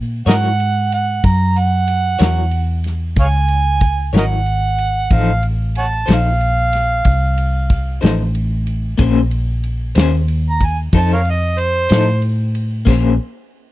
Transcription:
Already playing: A#2
0.26 G#2 F#3 E4 A#4 C#5 D#5 F#5, snare, ride
0.60 ride
0.92 F#5, ride
1.24 F#2 A#5, kick, ride
1.56 F#5, ride
1.87 ride
2.19 E2 F#3 E4 A#4 C#5, snare, ride
2.51 ride
2.84 snare, ride
3.16 C#2 C#5 F5 G#5, kick, ride
3.48 ride
3.80 kick, ride
4.13 G#1 F#3 E4 A#4 C#5, snare, ride
4.17 A#4 D#5 F#5
4.46 ride
4.78 ride
5.10 A1 F3 D#4 A4 C5 F5, kick, ride
5.43 ride
5.75 C#5 F#5 A5, ride
6.06 A#1 F3 D#4 A4 C5, ride
6.10 F5, snare
6.40 ride
6.73 snare, ride
7.05 C2, kick, ride
7.38 ride
7.70 kick, ride
8.01 A1 F3 D#4 A4 C5, snare, ride
8.35 ride
8.67 ride
8.98 A#1 A#3 C#4 G#4 C5, kick, ride
9.31 ride
9.64 ride
9.95 D#2 A#3 C#4 G#4 C5, snare, ride
10.28 ride
10.50 A#5
10.61 kick, ride
10.65 G#5
10.93 F2 F3 D#4 A4 C5 A5, kick, ride
11.13 A#4 C#5 F5
11.25 ride
11.30 D#5
11.58 C5, ride
11.89 A2 F3 D#4 A4 C5, snare, ride
12.22 ride
12.55 ride
12.85 A#1 A#3 C#4 G#4 C5, kick, crash

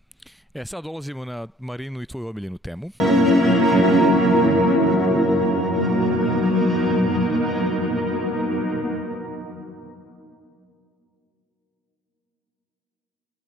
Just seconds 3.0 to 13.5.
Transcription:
Already playing: F#3 A#3 C#4 E4 A#4
4.75 F#3 A#3 B3 D#4 A#4

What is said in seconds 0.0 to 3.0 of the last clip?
E, sad dolazimo na Marinu i tvoju omiljenu temu.